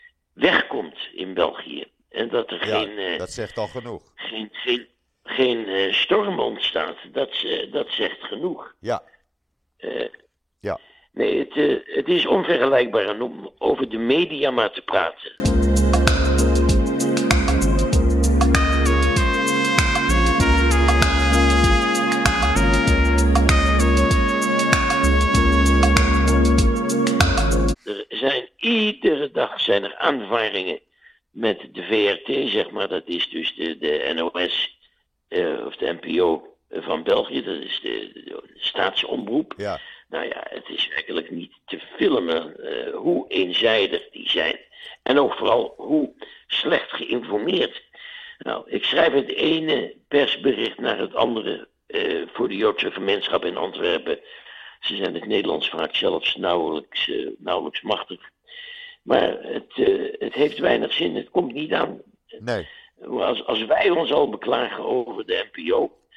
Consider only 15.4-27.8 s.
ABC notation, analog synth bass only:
X:1
M:4/4
L:1/16
Q:"Swing 16ths" 1/4=97
K:Db
V:1 name="Analog synth bass" clef=bass
D,,8 A,,, z3 D,, D,, A,,, z | D,,8 z6 B,,, z | D,,8 A,,, z3 B,,, D,, A,,, z | D,,8 z6 D,, z |
D,,8 A,,, z3 F,, A,,,3 |]